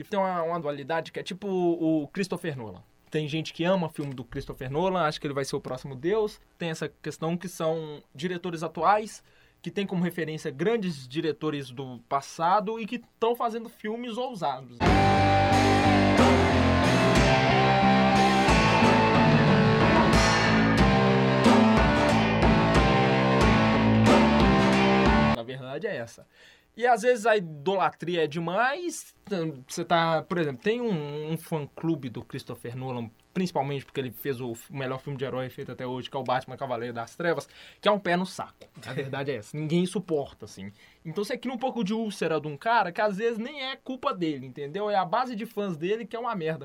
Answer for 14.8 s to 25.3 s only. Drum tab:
CC |--------------x-|------x---------|x---x---x---x---|x---x---x---x---|
HH |o---o---o---o---|----o-----------|----------------|----------------|
SD |--------o-------|-------oo-------|--------o--o----|--------o--o----|
T1 |----------------|----------oo----|----------------|----------------|
T2 |----------------|------------o---|----------------|----------------|
FT |----------------|--------------oo|----------------|----------------|
BD |o-------------o-|------o---------|o---o-----o---o-|o---o-----o---o-|